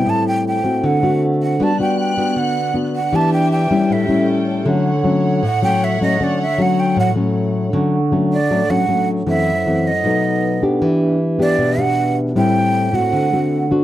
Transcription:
<<
  \new Staff \with { instrumentName = "Flute" } { \time 4/4 \key d \major \tempo 4 = 156 a''8 g''8 g''4 fis''4 r8 fis''8 | a''8 g''8 g''4 fis''4 r8 fis''8 | a''8 g''8 g''4 e''4 r4 | r2 fis''8 g''8 e''8 ees''8 |
d''8 e''8 fis''8 g''8 fis''8 r4. | r4. d''4 fis''4 r8 | e''4. ees''2 r8 | r4. d''4 fis''4 r8 |
g''4. fis''2 r8 | }
  \new Staff \with { instrumentName = "String section" } { \time 4/4 \key d \major r1 | <b fis'''>1 | <d' g' e''>2 <cis' a' g''>2 | <cis'' fis''>1~ |
<cis'' fis''>1 | r1 | r1 | r1 |
r1 | }
  \new Staff \with { instrumentName = "Vibraphone" } { \time 4/4 \key d \major << { r1 | r1 | r1 | r1 |
r1 | r1 | r2. b'4 | r1 |
r1 | } \\ { <e' a' c'' g''>2 <d' a' c'' fis''>2 | <d' b' d''>1 | <d' g' b' e''>2 <cis' g' a' e''>2 | <a' cis'' fis''>1~ |
<a' cis'' fis''>1 | <d' a' fis'' cis'''>2.~ <d' a' fis'' cis'''>8 <d' a' cis'' fis''>8 | <e' a' c'' fis''>2 <dis' a' b' fis''>2 | <d' g' b' e''>1 |
<e' a' c'' g''>2 <d' a' c'' fis''>2 | } >> }
  \new Staff \with { instrumentName = "Nylon-string guitar" } { \time 4/4 \key d \major << { <g c' e'>4. <a c' fis'>4 <a c' fis'>4. | <b d' fis'>8 <b d' fis'>4 <b d' fis'>4. <b d' fis'>8 r8 | <b d' g'>4 r8 <g cis' e'>4 <g cis' e'>4. | <fis a cis'>8 r8 <fis a cis'>4 r8 <fis a cis'>4 <fis a cis'>8 |
<fis a cis'>8 r8 <fis a cis'>4. <fis a cis'>4. | <fis a cis'>8 r8 <fis a cis'>8 r8 <fis a cis'>8 <fis a cis'>8 <fis a cis'>4 | <e a c'>8 r8 <e a c'>8 r8 <fis a dis'>4. <b d' g'>8~ | <b d' g'>4 r8 <b d' g'>4 <b d' g'>4. |
<g c' e'>4. <a c' fis'>4 <a c' fis'>4 <b d' fis'>8 | } \\ { a,2 d2 | g2 d2 | e2 a,2 | d2 a,2 |
d2 a,2 | d2 a,2 | fis,2 b,2 | e2 b,2 |
a,2 d2 | } >> }
>>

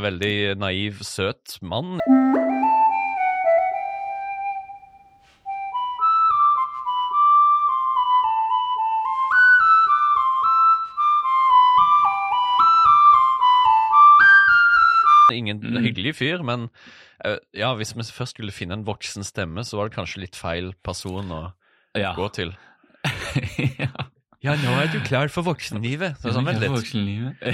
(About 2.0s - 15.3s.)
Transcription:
\new Staff \with { instrumentName = "Flute" } { \time 6/8 \key g \major \tempo 4. = 73 c'8 e''16 g''16 a''8 g''8 fis''8 e''16 fis''16 | g''4. r4. | g''8 b''8 e'''8 d'''8 c'''8 b''8 | d'''4 c'''8 b''8 a''8 b''8 |
a''8 c'''8 fis'''8 e'''8 d'''8 c'''8 | e'''4 d'''8 c'''8 b''8 d'''8 | \key d \dorian g''8 b''8 e'''8 d'''8 c'''8 b''8 | a''8 d'''8 g'''8 f'''8 e'''8 d'''8 | }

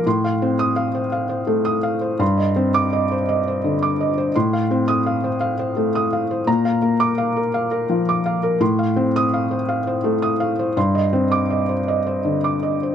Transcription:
<<
  \new Staff \with { instrumentName = "Felt piano" } { \time 6/8 \key f \mixolydian \tempo 4. = 56 << { r8. ees'''8 r4. r16 | r8. d'''8 r4. r16 | r8. ees'''8 r4. r16 | r8. d'''8 r4. r16 |
r8. ees'''8 r4. r16 | r8. d'''8 r4. r16 | } \\ { c'''16 f''16 c''8 f''16 c''16 f''16 c''16 a16 ees'''16 f''16 c''16 | c'''16 ees''16 c''8 ees''16 c''16 ees''16 c''16 d16 d'''16 ees''16 c''16 | c'''16 f''16 c''8 f''16 c''16 f''16 c''16 a16 ees'''16 f''16 c''16 | bes''16 f''16 bes'8 f''16 bes'16 f''16 bes'16 f16 d'''16 f''16 bes'16 |
c'''16 f''16 c''8 f''16 c''16 f''16 c''16 a16 ees'''16 f''16 c''16 | c'''16 ees''16 c''8 ees''16 c''16 ees''16 c''16 d16 d'''16 ees''16 c''16 | } >> }
  \new Staff \with { instrumentName = "Felt piano" } { \clef bass \time 6/8 \key f \mixolydian a,8 c'4 r4. | g,8 c'4 r4. | a,8 c'4 r4. | bes,8 bes4 r4. |
a,8 c'4 r4. | g,8 c'4 r4. | }
>>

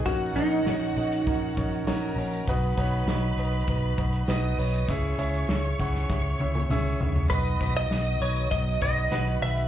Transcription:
<<
  \new Staff \with { instrumentName = "Violin section" } { \time 4/4 \key b \major \tempo 4 = 99 <fis' fis''>2. <ais' ais''>4 | <b' b''>2. <dis'' dis'''>4 | <cis'' cis'''>1 | <dis'' dis'''>2. <b' b''>4 | }
  \new Staff \with { instrumentName = "Clean electric guitar" } { \time 4/4 \key b \major fis'8 dis'2. r8 | r1 | r1 | b'8. dis''8. cis''8 dis''8 dis''4 e''8 | }
  \new Staff \with { instrumentName = "Grand piano" } { \time 4/4 \key b \major <cis' dis' fis' ais' cis''>8 <cis' dis' fis' ais' dis''>8 <cis' dis' fis' ais' cis''>8 <cis' dis' fis' ais' dis''>8 <cis' dis' fis' ais' cis''>8 <cis' dis' fis' ais' cis''>8 <cis' dis' fis' ais' cis''>8 <cis' dis' fis' ais' cis''>8 | <b dis' fis' b' dis''>8 <b dis' fis' b' cis''>8 <b dis' fis' b' dis''>8 <b dis' fis' b' dis''>8 <b dis' fis' b' dis''>8 <b dis' fis' b' dis''>8 <b dis' fis' b' dis''>8 <b dis' fis' b' cis''>8 | <cis' e' gis' cis'' e''>8 <cis' e' gis' cis'' e''>8 <cis' e' gis' cis'' e''>8 <cis' e' gis' cis'' fis''>8 <cis' e' gis' cis'' e''>8 <cis' e' gis' cis'' e''>8 <cis' e' gis' cis'' e''>8 <cis' e' gis' cis'' e''>8 | <b dis' fis' b' dis''>8 <b dis' fis' b' dis''>8 <b dis' fis' b' dis''>8 <b dis' fis' b' dis''>8 <b dis' fis' b' cis''>8 <b dis' fis' b' dis''>8 <b dis' fis' b' fis''>8 <b dis' fis' b' fis''>8 | }
  \new Staff \with { instrumentName = "Grand piano" } { \clef bass \time 4/4 \key b \major ais,4. r2 r8 | b,4. r2 r8 | cis4. r2 r8 | b,4. r2 r8 | }
  \new Staff \with { instrumentName = "Analog synth pad" } { \clef bass \time 4/4 \key b \major r1 | r1 | r1 | <dis fis b fis'>1 | }
  \new Staff \with { instrumentName = "Fingered electric bass" } { \clef bass \time 4/4 \key b \major ais,,8 ais,,8 ais,,8 ais,,8 ais,,8 ais,,8 ais,,8 ais,,8 | b,,8 b,,8 b,,8 b,,8 b,,8 b,,8 b,,8 b,,8 | cis,8 cis,8 cis,8 cis,8 cis,8 cis,8 cis,8 cis,8 | b,,8 b,,8 b,,8 b,,8 b,,8 b,,8 b,,8 b,,8 | }
  \new DrumStaff \with { instrumentName = "Drums" } \drummode { \time 4/4 <hh bd>8 hh16 hh16 <hh sn>16 hh16 hh16 hh16 <hh bd>16 hh16 <hh bd>16 hh16 <hh sn>16 hh16 hho16 hh16 | <hh bd>16 hh16 <hh bd>16 hh16 <hh sn>8 hh16 hh16 <hh bd>8 <hh bd>16 hh16 <hh sn>16 hh16 hho16 hh16 | <hh bd>16 hh16 hh16 hh16 <hh sn>16 hh16 <hh bd>16 <hh sn>16 <bd sn>8 tommh16 tommh16 toml8 tomfh16 tomfh16 | <hh bd>16 hh16 <hh bd>16 hh16 <hh sn>8 hh16 hh16 <hh bd>16 hh16 <hh bd>16 hh16 <hh sn>16 hh16 hho16 hh16 | }
>>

